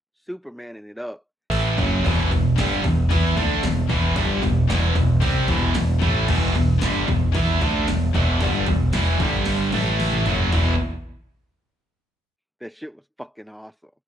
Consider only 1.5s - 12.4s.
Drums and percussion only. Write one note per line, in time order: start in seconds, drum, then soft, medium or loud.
1.52 open hi-hat medium
1.78 kick loud
1.78 open hi-hat medium
2.05 kick loud
2.05 open hi-hat medium
2.19 snare soft
2.31 kick loud
2.31 open hi-hat medium
2.58 snare loud
2.58 open hi-hat medium
2.84 kick loud
2.84 open hi-hat medium
3.11 kick loud
3.11 open hi-hat medium
3.37 kick loud
3.37 open hi-hat medium
3.63 snare loud
3.63 open hi-hat loud
3.90 kick loud
3.90 open hi-hat medium
4.16 kick loud
4.16 open hi-hat medium
4.43 kick loud
4.43 open hi-hat medium
4.70 snare loud
4.70 open hi-hat loud
4.95 kick loud
4.95 open hi-hat medium
5.22 kick loud
5.22 open hi-hat loud
5.48 kick loud
5.48 open hi-hat medium
5.74 snare loud
5.74 open hi-hat medium
6.02 kick loud
6.02 open hi-hat medium
6.28 kick loud
6.28 crash loud
6.55 kick medium
6.55 open hi-hat medium
6.81 snare loud
6.81 open hi-hat medium
7.08 kick medium
7.08 open hi-hat medium
7.34 kick loud
7.34 open hi-hat medium
7.61 kick loud
7.61 open hi-hat medium
7.88 snare loud
7.88 open hi-hat medium
8.15 kick loud
8.15 open hi-hat medium
8.40 kick loud
8.40 open hi-hat medium
8.54 snare soft
8.66 kick loud
8.66 open hi-hat medium
8.93 snare loud
8.93 open hi-hat loud
9.20 kick loud
9.20 open hi-hat medium
9.45 snare medium
9.45 open hi-hat loud
9.72 open hi-hat medium
9.72 high tom medium
10.00 open hi-hat medium
10.00 mid tom medium
10.12 mid tom medium
10.26 floor tom loud
10.26 open hi-hat medium
10.39 floor tom medium
10.52 kick loud
10.52 floor tom medium
10.52 open hi-hat medium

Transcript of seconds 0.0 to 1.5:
Supermaning it up,